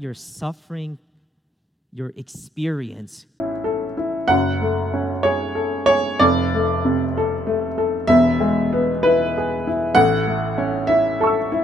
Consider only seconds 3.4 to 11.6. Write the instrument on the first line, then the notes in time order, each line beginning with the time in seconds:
upright piano
Already playing: A1 A2 A3 C#4 E4 E5
3.64 A4
3.97 E4
4.28 F#1 F#2 F#5
4.62 A3
4.94 C#4
5.23 G#4 C#5
5.55 A4
5.86 G#4 C#5
6.19 F1 F2 D5
6.54 A3
6.85 C3
7.17 A4
7.47 A3
7.78 A4
8.07 E1 E2 E5
8.40 G#3
8.73 B3
9.03 E4 B4
9.38 G#4
9.67 E4
9.95 A1 A2 F#5
10.27 A3
10.58 C#4
10.87 E4 E5
11.21 A4 A5 C#6
11.27 E6
11.52 E4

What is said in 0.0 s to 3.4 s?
your suffering, your experience,